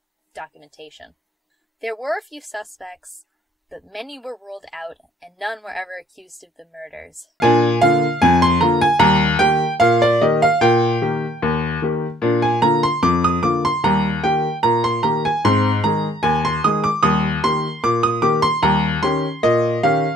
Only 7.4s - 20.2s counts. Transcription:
X:1
M:2/4
L:1/16
Q:1/4=75
K:Eb
V:1 name="Upright piano"
a2 f2 a c' b a | b2 g2 f d e f | g8- | g a b c' d' e' d' c' |
b2 g2 b c' b a | c'2 b2 a c' e' d' | e'2 c'2 d' e' d' c' | b2 c'2 e2 f2 |]
V:2 name="Upright piano" clef=bass
[B,,D]2 [D,B,F]2 F,,2 [D,B,F]2 | [E,,G,]2 [E,B,G]2 B,,2 [E,B,G]2 | B,,2 [E,B,G]2 E,,2 [E,B,G]2 | [B,,D]2 [D,B,F]2 F,,2 [D,B,F]2 |
[E,,G,]2 [E,B,G]2 B,,2 [E,B,G]2 | [A,,C]2 [E,A,A]2 E,,2 [E,A,A]2 | [E,,G,]2 [E,B,G]2 B,,2 [E,B,G]2 | [E,,G,]2 [E,_DG]2 B,,2 [E,DG]2 |]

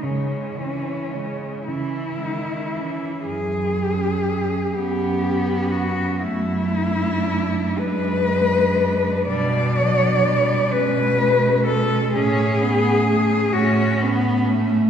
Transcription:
X:1
M:6/8
L:1/8
Q:3/8=41
K:C#m
V:1 name="Cello"
C3 E3 | [K:F#m] G3 =G2 F | E3 B3 | d3 B2 A |
G3 F z2 |]
V:2 name="Cello"
G, C G, C G, C | [K:F#m] z C2 C C2 | z D3 D2 | D D2 C C2 |
C C3 C2 |]
V:3 name="Cello" clef=bass
C, E, C, E, D, E, | [K:F#m] z3 B,3 | A,3 G,3 | =G, F, G, ^G,3 |
C B, A, C B, A, |]
V:4 name="Cello" clef=bass
C,3 C,3 | [K:F#m] F,,3 F,,3 | F,,3 F,,3 | B,,3 B,,3 |
A,,3 A,,3 |]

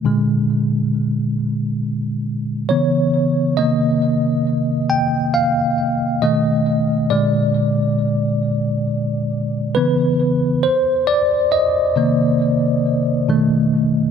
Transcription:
X:1
M:4/4
L:1/8
Q:"Swing 16ths" 1/4=68
K:Cm
V:1 name="Tine electric piano"
z6 _d2 | e3 g f2 ^d2 | d4 z2 _c2 | c d e6 |]
V:2 name="Tine electric piano" clef=bass
[B,,D,A,]6 [_D,_F,_C]2 | [C,E,B,]6 [=B,,^D,=A,] z | [B,,D,A,]3 z3 [_D,_F,_C] z | z3 [C,E,B,]3 [=B,,^D,=A,]2 |]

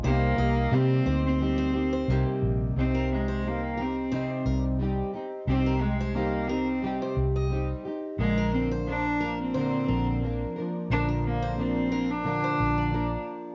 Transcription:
X:1
M:4/4
L:1/16
Q:"Swing 16ths" 1/4=88
K:Cm
V:1 name="Steel-string acoustic guitar"
c2 e2 z2 c2 z c z c2 z3 | z B z c2 z B z c2 B z4 z | z B z c2 z B z2 c z e2 z3 | z B z c2 z B z c2 B z4 z |
z B z c2 z B z2 c z d2 z3 |]
V:2 name="Cello"
B,4 C3 C6- C z2 | C2 A,2 B,2 C4 z6 | C2 A,2 B,2 C4 z6 | A,2 C2 D3 C6- C z2 |
D2 B,2 C3 D6- D z2 |]
V:3 name="Nylon-string guitar"
[C,G,B,EG]2 [B,EG]2 [C,G,B,EG]2 [B,EG]2 [G,B,EG]2 [B,EG]2 [C,G,B,EG]4 | [C,CEG]4 [G,CEG]2 [CEG]2 [C,G,CEG]4 [G,CEG]2 [CEG]2 | [C,CEG]4 [G,CEG]2 [CEG]2 [C,G,CEG]4 [G,CEG]2 [CEG]2 | [B,,D,F,B,DB]4 [F,B,DB]2 [F,B,DB]2 [B,,D,F,B,DB]4 [F,B,DB]2 [F,B,DB]2 |
[B,,D,F,B,DB]4 [F,B,DB]2 [F,B,DB]2 [B,,D,F,B,DB]4 [F,B,DB]4 |]
V:4 name="Fingered electric bass" clef=bass
C,,2 C,,2 C,2 D,,6 C,, z B,,,2 | C,,8- C,, z C,,4 z2 | C,,8- C,, z C,,4 z2 | B,,,8- B,,, z B,,,4 z2 |
B,,,8- B,,, z B,,,4 z2 |]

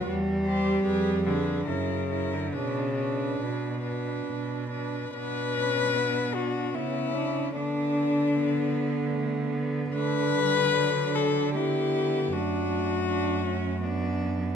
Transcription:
X:1
M:3/4
L:1/16
Q:1/4=75
K:Bm
V:1 name="Cello"
z2 =c2 _c2 c2 ^A2 A2 | B2 B4 B4 B2 | B6 F2 E4 | D8- D2 z2 |
B6 A2 G4 | F8- F2 z2 |]
V:2 name="Cello"
z2 G2 _A2 A2 E2 E2 | D2 D4 D4 D2 | D4 B,4 B,2 D2 | D4 B,8 |
D4 D4 E4 | D4 D2 C2 B,4 |]
V:3 name="Cello"
G,6 D,2 C,3 D, | C,4 B,,6 z2 | B,2 C2 D2 D2 C4 | B,4 B,4 A,2 B,2 |
A,2 G,2 F,4 B,4 | A,2 A,6 D4 |]
V:4 name="Cello" clef=bass
E,,4 =F,,4 ^F,,4 | B,,4 B,,4 B,,4 | B,,8 C,4 | D,12 |
D,12 | F,,12 |]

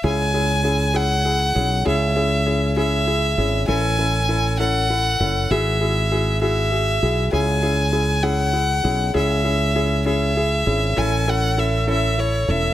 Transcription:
X:1
M:6/8
L:1/8
Q:3/8=66
K:C#phr
V:1 name="Violin"
g3 f3 | e3 e3 | g3 f3 | e3 e3 |
g3 f3 | e3 e3 | g f e e c e |]
V:2 name="Upright piano"
[CEG] [CEG] [CEG] [CEG] [EG] [CEG] | [CEG] [CEG] [CEG] [CEG] [EG] [CEG] | [CEA] [CEA] [CEA] [CEA] [EA] [CEA] | [EFG] [EFG] [EFG] [EFG] [FG] [EFG] |
[CEG] [CEG] [CEG] [CEG] [EG] [CEG] | [CEG] [CEG] [CEG] [CEG] [EG] [CEG] | [CEA] [CEA] [CEA] [CEA] [EA] [CEA] |]
V:3 name="Fretless electric bass" clef=bass
C,,4- C,, B,,, | C,,4- C,, G,,, | A,,,4- A,,, F,,, | G,,,4- G,,, B,,, |
C,,4- C,, B,,, | C,,4- C,, G,,, | A,,,4- A,,, E,,, |]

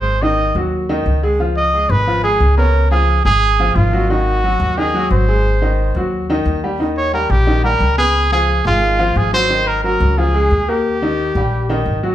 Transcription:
X:1
M:4/4
L:1/8
Q:1/4=178
K:Abmix
V:1 name="Trumpet"
c e2 z4 z | z e2 _c2 A2 B- | B A2 A3 F2 | G4 A2 c2- |
c4 z4 | z d B =G2 B2 A- | A A2 F3 A c- | c B B2 A3 =G- |
=G6 z2 |]
V:2 name="Upright piano"
[A,A] [E,E]2 [G,G]2 [E,E]2 [A,A] | [F,F]2 [A,A]2 [F,F] [A,A]2 [_Cd]- | [_Cd] [F,F]2 [A,A]2 [F,F]2 [G,G] | [E,E]2 [G,G]2 [E,E] [G,G]2 [A,A]- |
[A,A] [E,E]2 [G,G]2 [E,E]2 [=G,=G] | [E,E]2 [=G,=G]2 [E,E] [G,G]2 [_C_c]- | [_C_c] [F,F]2 [A,A]2 [F,F]2 [G,G] | [E,E]2 [G,G]2 [F,F] [A,A]2 [B,B]- |
[B,B] [E,E]2 [=G,=G]2 [E,E]2 [_G,_G] |]
V:3 name="Upright bass" clef=bass
A,,,3 E,,3 D,,2- | D,,3 A,,,3 D,,2- | D,,3 A,,,3 A,,,2- | A,,,3 E,,3 A,,,2- |
A,,,3 E,,3 E,,2- | E,,3 B,,,3 D,,2- | D,,3 A,,,3 A,,,2- | A,,,3 D,,3 E,,2- |
E,,3 B,,,3 A,,,2 |]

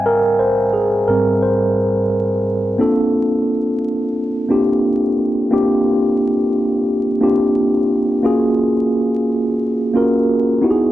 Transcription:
X:1
M:4/4
L:1/16
Q:"Swing 16ths" 1/4=88
K:Bbdor
V:1 name="Tine electric piano"
B2 c2 A2 B2 c6 z2 | [B,C=DF=A]6 z4 [B,CDFG]4- [B,CDFG] z | [B,C=DFG]6 z4 [B,CDFG]4- [B,CDFG] z | [B,DF_GA]6 z4 [B,DFGB]4 [=B,^D=E^F=G^G]2 |]
V:2 name="Tine electric piano" clef=bass
z6 [A,,G,C]6 z4 | z16 | z16 | z16 |]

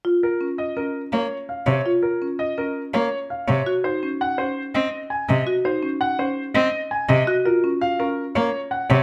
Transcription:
X:1
M:5/4
L:1/8
Q:1/4=166
K:Bbm
V:1 name="Grand piano"
z B z e B z d z f d | z B z e B z d z f d | z c z g c z e z a e | z c z g c z e z a e |
z B z f B z d z g d |]
V:2 name="Marimba"
F z D z D z4 z | F z D z D z4 z | G E D z D z4 z | G E D z D z4 z |
G F D z D z4 z |]
V:3 name="Cello" clef=bass
z6 B, z2 C, | z6 B, z2 C, | z6 C z2 C, | z6 C z2 C, |
z6 B, z2 C, |]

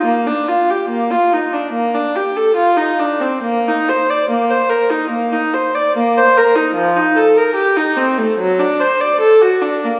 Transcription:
X:1
M:4/4
L:1/16
Q:1/4=73
K:Bb
V:1 name="Viola"
B, D F G B, F E D B, D G A F E D C | B, E c d B, c B E B, E c d B, c B E | F, E A B G E C A, ^F, D c d A ^F D B, |]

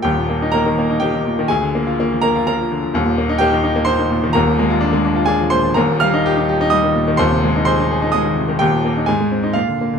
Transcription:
X:1
M:3/4
L:1/16
Q:1/4=127
K:Eb
V:1 name="Grand piano"
[Gg]4 [Bb]4 [Gg]4 | [Aa]6 [Bb]2 [Bb]4 | z4 [Gg]4 [cc']4 | [Bb]8 [Aa]2 [cc']2 |
[Bb]2 [ff']6 [ee']4 | [cc']4 [cc']4 [ee']4 | [Gg]4 [Aa]4 [Ff]4 |]
V:2 name="Grand piano" clef=bass
[E,,,E,,] B,, B, E B, E, B, E B, E, B,, E, | D,, D, B, F B, F, B, F B, F, D, F, | [E,,,E,,] B,, B, E B, E, E B, E E, B,, E, | [E,,,E,,] B,, A, F D A, D F D F, B,, F, |
[E,,,E,,] B,, G, E G E G E G, E, B,, E, | [E,,,E,,] C, A, E A E A E A, E, C, E, | [E,,,E,,] B,, B, E A,, A, C E B,, D, B, D, |]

